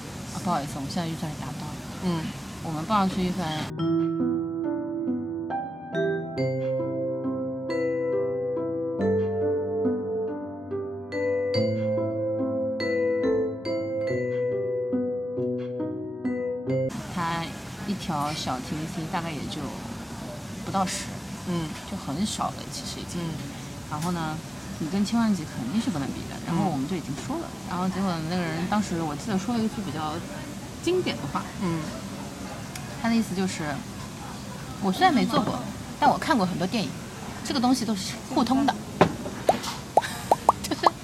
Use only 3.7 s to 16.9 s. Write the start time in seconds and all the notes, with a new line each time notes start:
Already playing: B2 D#3 D#4
3.78 E3 E4
4.20 B3
4.64 D4
5.07 B3
5.50 G5
5.93 E3 G4 E5
6.37 C3 C5
6.79 E4
7.24 C4
7.69 E4 B4
8.12 G4
8.56 E4
8.99 G2 A4
9.41 D4
9.85 B3
10.27 D4
10.71 G4
11.12 D4 B4
11.54 A2 C5
11.97 E4
12.39 C4
12.80 E4 B4
13.22 C4 A4
13.65 E4 C5
14.01 C5
14.07 B2 B4
14.51 G4
14.92 B3
15.37 B2
15.79 D#4
16.24 B3 B4
16.67 C3 C5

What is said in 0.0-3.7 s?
啊不好意思，我们现在预算也达不到，嗯我们报上去预算，